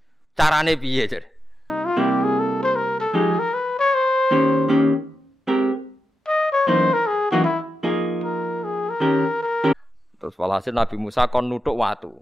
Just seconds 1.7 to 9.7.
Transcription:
1.70 1.88 C3 soft
1.70 1.88 G3 soft
1.70 1.88 A#3 soft
1.70 1.87 D#4 medium
1.70 1.89 D#4 soft
1.86 2.01 F4 medium
1.97 3.05 C3 soft
1.97 3.05 G3 soft
1.97 3.06 A#3 medium
1.97 3.06 E4 soft
1.97 2.25 G4 medium
2.24 2.41 G#4 medium
2.39 2.62 A4 medium
2.63 2.78 C5 medium
2.76 3.00 A#4 medium
3.00 3.16 A4 medium
3.13 3.36 F3 soft
3.13 3.36 G#3 soft
3.13 3.37 D#4 medium
3.13 3.37 G4 soft
3.13 3.41 G#4 medium
3.40 3.56 A#4 medium
3.54 3.79 B4 medium
3.80 3.96 C#5 medium
3.95 4.71 C5 medium
4.31 4.67 D#3 medium
4.31 4.68 A#3 medium
4.31 4.69 C#4 soft
4.31 4.68 G4 medium
4.68 4.92 D#3 medium
4.68 4.92 A#3 medium
4.68 4.93 C#4 medium
4.68 4.93 G4 medium
5.47 5.70 G#3 soft
5.47 5.71 C4 soft
5.47 5.71 G4 medium
5.47 5.71 A#4 soft
6.28 6.51 D#5 medium
6.53 6.69 C#5 medium
6.67 6.89 F#2 medium
6.67 6.89 E3 medium
6.67 6.90 A#3 medium
6.67 6.90 D#4 medium
6.67 6.95 C5 medium
6.94 7.09 A#4 medium
7.07 7.31 G#4 medium
7.32 7.43 F#2 medium
7.32 7.44 E3 medium
7.32 7.44 A#3 medium
7.32 7.44 D#4 medium
7.32 7.44 F#4 medium
7.45 7.60 E4 medium
7.83 8.92 F3 soft
7.83 8.92 A#3 soft
7.83 8.93 D#4 medium
7.83 8.93 G#4 soft
8.23 8.66 A#4 medium
8.64 8.91 G#4 medium
8.90 9.41 A#4 medium
9.00 9.23 D#3 soft
9.00 9.24 C#4 soft
9.00 9.24 G4 soft
9.00 9.24 A#4 soft
9.43 9.73 A#4 medium
9.64 9.73 D#3 medium
9.64 9.73 C#4 medium
9.64 9.73 G4 medium
9.64 9.73 A#4 medium

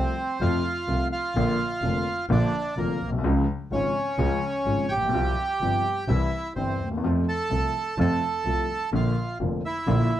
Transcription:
0.00 0.13 C2 medium
0.00 0.13 C3 medium
0.00 0.13 F3 soft
0.00 0.13 A3 soft
0.00 0.38 C4 medium
0.00 0.13 F4 soft
0.00 0.43 C5 loud
0.41 0.60 F2 medium
0.41 0.61 F2 medium
0.41 0.60 C3 medium
0.41 0.61 F3 medium
0.41 0.61 A3 medium
0.41 0.61 F4 medium
0.41 1.08 F4 medium
0.41 1.08 F5 loud
0.88 1.07 C2 medium
0.88 1.08 C2 medium
0.88 1.08 C3 medium
0.88 1.08 F3 soft
0.88 1.08 A3 soft
0.88 1.08 F4 medium
1.12 2.26 F4 medium
1.12 2.26 F5 loud
1.35 1.55 A#1 medium
1.35 1.55 A#2 medium
1.35 1.55 D3 medium
1.35 1.55 F3 medium
1.35 1.55 A#3 medium
1.35 1.56 F4 medium
1.82 2.02 F1 medium
1.82 2.02 F2 medium
1.82 2.02 D3 medium
1.82 2.02 F3 soft
1.82 2.02 A#3 soft
1.82 2.02 F4 medium
2.29 2.49 A#1 loud
2.29 2.49 A#1 medium
2.29 2.49 A#2 medium
2.29 2.49 D3 medium
2.29 2.49 F3 medium
2.29 2.49 A#3 medium
2.29 2.75 D4 medium
2.29 2.49 F4 medium
2.29 2.79 D5 loud
2.77 2.96 F1 medium
2.77 2.96 F2 medium
2.77 2.96 D3 soft
2.77 2.97 F3 soft
2.77 2.96 A#3 soft
2.77 3.10 A#3 medium
2.77 2.97 F4 medium
2.77 3.10 A#4 medium
3.01 3.23 B1 medium
3.08 3.13 A#1 medium
3.12 3.18 B1 medium
3.18 3.24 C2 medium
3.23 3.43 C#2 loud
3.23 3.44 C#2 medium
3.23 3.44 C#3 medium
3.23 3.44 F3 medium
3.23 3.44 G#3 medium
3.23 3.44 F4 medium
3.71 3.91 G#1 medium
3.71 3.91 G#2 medium
3.71 3.91 C#3 medium
3.71 3.91 F3 soft
3.71 3.91 G#3 soft
3.71 4.86 C#4 medium
3.71 3.91 F4 medium
3.71 4.93 C#5 medium
4.18 4.38 C#2 loud
4.18 4.38 C#2 medium
4.18 4.38 C#3 medium
4.18 4.38 F3 medium
4.18 4.38 G#3 medium
4.18 4.38 F4 medium
4.66 4.85 G#1 medium
4.66 4.86 G#1 medium
4.66 4.85 G#2 medium
4.66 4.85 C#3 soft
4.66 4.85 F3 soft
4.66 4.86 G#3 soft
4.66 4.86 F4 soft
4.89 5.12 A#1 medium
4.89 6.05 G4 medium
4.89 6.11 G5 loud
4.97 5.02 A1 soft
5.02 5.07 A#1 medium
5.09 5.14 B1 medium
5.09 5.33 C2 medium
5.13 5.33 C2 medium
5.13 5.33 C3 medium
5.13 5.33 F3 medium
5.13 5.33 G3 medium
5.13 5.33 F4 medium
5.61 5.80 G1 medium
5.61 5.81 G1 medium
5.61 5.81 G2 medium
5.61 5.81 C3 soft
5.61 5.81 F3 soft
5.61 5.81 G3 soft
5.61 5.81 F4 medium
6.08 6.28 C2 medium
6.08 6.28 C3 medium
6.08 6.28 E3 medium
6.08 6.28 G3 medium
6.08 6.28 E4 medium
6.08 6.53 E4 medium
6.08 6.52 E5 medium
6.55 6.75 G1 medium
6.55 6.75 G1 soft
6.55 6.76 G2 soft
6.55 6.76 C3 soft
6.55 6.76 E3 soft
6.55 6.76 G3 soft
6.55 6.89 C4 medium
6.55 6.76 E4 soft
6.55 6.89 C5 medium
6.79 7.02 D#2 medium
6.85 6.91 D2 soft
6.91 6.97 D#2 medium
6.97 7.03 E2 medium
7.03 7.23 F2 medium
7.03 7.24 F2 medium
7.03 7.23 C3 medium
7.03 7.23 F3 medium
7.03 7.23 A3 medium
7.03 7.24 F4 medium
7.28 7.95 A4 medium
7.28 7.99 A5 loud
7.50 7.70 C2 medium
7.50 7.71 C3 medium
7.50 7.71 F3 soft
7.50 7.71 A3 soft
7.50 7.71 F4 medium
7.98 8.18 F2 loud
7.98 8.19 F2 medium
7.98 8.18 C3 medium
7.98 8.19 F3 medium
7.98 8.19 A3 medium
7.98 8.18 F4 medium
7.98 8.90 A4 medium
7.98 8.90 A5 loud
8.45 8.65 C2 medium
8.45 8.65 C2 soft
8.45 8.66 C3 medium
8.45 8.65 F3 soft
8.45 8.66 A3 soft
8.45 8.66 F4 soft
8.92 9.12 A#1 medium
8.92 9.13 A#1 medium
8.92 9.13 A#2 medium
8.92 9.12 D3 medium
8.92 9.13 F3 medium
8.92 9.13 A#3 medium
8.92 9.13 F4 medium
8.92 9.38 F4 medium
8.92 9.38 F5 medium
9.40 9.60 F1 medium
9.40 9.60 F2 medium
9.40 9.60 D3 soft
9.40 9.60 F3 soft
9.40 9.60 A#3 soft
9.40 9.60 F4 medium
9.65 10.19 E4 medium
9.65 10.19 E5 loud
9.87 10.07 A#1 loud
9.87 10.07 A#1 medium
9.87 10.07 A#2 medium
9.87 10.07 D3 medium
9.87 10.07 F3 medium
9.87 10.07 A#3 medium
9.87 10.08 F4 medium

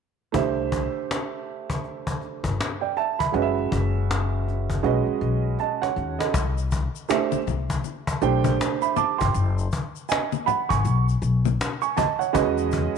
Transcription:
0.32 0.85 C2 medium
0.32 3.29 A3 medium
0.32 3.30 D4 medium
0.32 3.30 G4 medium
0.32 3.31 C5 medium
0.32 2.56 E5 medium
0.32 cajon bass medium
0.72 cajon bass medium
1.11 cajon slap medium
1.70 cajon bass medium
1.84 cajon slap soft
2.07 cajon bass medium
2.21 cajon slap soft
2.44 2.56 G1 medium
2.44 cajon bass medium
2.61 cajon slap medium
2.81 2.96 D5 soft
2.81 2.96 G5 medium
2.97 3.18 E5 medium
2.97 3.19 A5 medium
2.97 cajon slap soft
3.19 3.41 E5 soft
3.19 3.55 B5 medium
3.19 cajon bass medium
3.32 3.66 F#1 medium
3.32 4.80 G#3 medium
3.32 4.81 C#4 medium
3.32 4.81 F#4 medium
3.32 4.82 B4 medium
3.32 3.43 D#5 medium
3.32 cajon slap soft
3.42 4.85 E5 medium
3.72 4.81 F#1 medium
3.72 cajon bass medium
4.11 cajon slap medium
4.48 cajon slap soft
4.70 cajon bass medium
4.83 5.04 B1 medium
4.83 6.31 G#3 medium
4.83 6.31 C#4 medium
4.83 6.31 F#4 medium
4.83 5.58 B4 medium
4.83 5.59 D#5 medium
4.83 cajon slap soft
5.07 muted upright bass stroke soft
5.21 5.53 B1 medium
5.21 cajon slap soft
5.59 5.82 D#5 soft
5.59 5.81 A5 medium
5.59 cajon slap soft
5.82 6.18 C#5 soft
5.82 6.18 F#5 medium
5.82 cajon slap soft
5.96 6.16 D#2 medium
5.96 cajon slap soft
6.19 6.55 A4 soft
6.19 6.55 D#5 medium
6.19 cajon slap medium
6.34 6.85 C2 medium
6.34 cajon bass loud
6.34 shaker medium
6.58 shaker soft
6.71 cajon bass medium
6.71 shaker soft
6.96 shaker soft
7.09 7.38 A3 medium
7.09 7.38 D4 medium
7.09 7.38 G4 medium
7.09 7.38 C5 medium
7.09 7.39 E5 medium
7.09 cajon slap loud
7.09 shaker medium
7.32 muted upright bass stroke soft
7.32 high conga medium
7.32 shaker soft
7.47 7.79 C2 medium
7.47 low conga medium
7.47 shaker soft
7.70 cajon bass medium
7.70 shaker soft
7.84 cajon slap soft
7.84 high conga soft
7.84 shaker medium
8.07 cajon bass medium
8.07 shaker soft
8.21 8.54 B1 medium
8.21 9.28 A3 medium
8.21 9.28 D4 medium
8.21 9.29 G4 medium
8.21 9.29 C5 medium
8.21 8.60 G5 medium
8.21 cajon slap soft
8.21 shaker soft
8.44 cajon bass medium
8.44 high conga medium
8.44 shaker soft
8.61 cajon slap medium
8.61 shaker medium
8.82 8.96 E5 soft
8.82 8.96 B5 medium
8.82 shaker soft
8.96 9.19 A5 medium
8.96 9.18 D6 medium
8.96 cajon slap soft
8.96 high conga soft
8.96 low conga medium
8.96 shaker soft
9.18 9.33 G1 medium
9.18 9.55 G5 soft
9.18 9.55 C6 medium
9.18 cajon bass medium
9.18 shaker soft
9.34 9.66 F#1 medium
9.34 cajon slap medium
9.34 shaker medium
9.58 shaker soft
9.72 cajon bass medium
9.72 shaker soft
9.96 shaker soft
10.09 10.45 D#5 medium
10.09 10.45 G#5 medium
10.09 cajon slap loud
10.09 shaker medium
10.32 high conga medium
10.32 shaker soft
10.46 10.69 F#5 medium
10.46 10.68 B5 medium
10.46 cajon slap soft
10.46 low conga medium
10.46 shaker soft
10.69 10.82 G#1 medium
10.69 11.05 G#5 medium
10.69 11.05 C#6 medium
10.69 cajon bass medium
10.69 shaker soft
10.85 11.16 B1 medium
10.85 cajon slap soft
10.85 high conga soft
10.85 shaker medium
11.09 shaker soft
11.22 11.54 B1 medium
11.22 cajon slap soft
11.22 shaker soft
11.45 high conga medium
11.45 shaker soft
11.61 cajon slap loud
11.61 shaker medium
11.82 11.96 G#5 soft
11.82 11.96 C#6 medium
11.82 shaker soft
11.97 12.19 D#5 medium
11.97 12.19 A5 medium
11.97 cajon bass medium
11.97 high conga soft
11.97 low conga medium
11.97 shaker soft
12.19 12.55 C#5 soft
12.19 12.55 F#5 medium
12.19 shaker soft
12.33 12.86 E2 medium
12.33 12.97 G#3 medium
12.33 12.97 C#4 medium
12.33 12.97 F#4 medium
12.33 12.97 B4 medium
12.33 12.97 D#5 medium
12.33 cajon bass loud
12.33 shaker medium
12.58 shaker soft
12.71 cajon bass medium
12.71 shaker soft

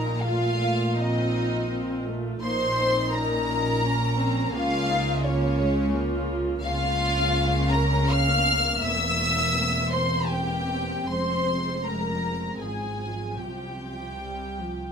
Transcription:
0.00 2.39 A#1 medium
0.00 2.39 A#2 medium
0.00 0.24 A#3 medium
0.00 0.24 D#4 medium
0.00 0.24 A#4 medium
0.00 0.23 A#5 medium
0.22 0.98 A3 medium
0.22 0.98 F4 medium
0.22 0.60 F4 medium
0.22 0.97 F5 loud
0.61 2.39 F4 medium
0.98 1.70 C4 medium
0.98 2.07 D#4 medium
0.98 2.07 D#5 medium
1.72 2.07 C4 medium
2.06 2.43 A3 medium
2.43 4.51 A#1 medium
2.43 4.51 A#2 medium
2.43 2.79 A#3 medium
2.43 3.82 D#4 medium
2.43 3.10 C5 medium
2.43 3.10 C6 loud
2.80 3.15 C4 medium
3.12 3.83 C#4 medium
3.12 4.54 A#4 medium
3.12 4.54 A#5 loud
3.84 4.53 C#4 medium
4.18 4.54 C4 medium
4.54 6.60 C#2 medium
4.54 6.61 C#3 medium
4.54 5.24 A#3 medium
4.54 4.89 C#4 medium
4.54 5.25 F4 medium
4.54 5.23 F5 loud
4.90 5.25 D#4 medium
5.25 5.59 A#3 medium
5.25 6.30 C#4 medium
5.25 5.91 F4 medium
5.25 6.29 C#5 loud
5.60 5.94 G#3 medium
5.92 6.63 A#3 medium
5.92 6.62 F4 medium
6.62 8.78 C#2 medium
6.62 8.78 C#3 medium
6.62 11.05 A#3 medium
6.62 8.79 C#4 medium
6.62 7.68 F4 loud
6.62 7.67 F5 loud
7.71 8.10 A#4 medium
7.71 8.10 A#5 loud
8.09 8.82 F5 loud
8.09 8.82 F6 loud
8.79 11.04 E1 medium
8.79 11.05 E2 medium
8.79 13.34 C4 medium
8.79 9.89 E5 medium
8.79 9.92 E6 loud
9.92 10.29 C5 medium
9.92 10.28 C6 loud
10.29 11.09 G4 medium
10.29 11.09 G5 medium
11.08 12.55 F1 medium
11.08 12.55 F2 medium
11.08 12.54 G#3 medium
11.08 11.83 C5 medium
11.08 11.83 C6 medium
11.84 12.59 A#4 medium
11.84 12.59 A#5 medium
12.58 13.37 G#1 soft
12.58 13.36 G#2 medium
12.58 14.08 F3 medium
12.58 13.39 G#4 medium
12.58 13.37 G#5 medium
13.38 14.92 C2 soft
13.38 14.92 C3 medium
13.38 14.08 C4 soft
13.38 14.92 G4 medium
13.38 14.92 G5 medium
14.20 14.57 G3 medium
14.59 14.92 F3 medium

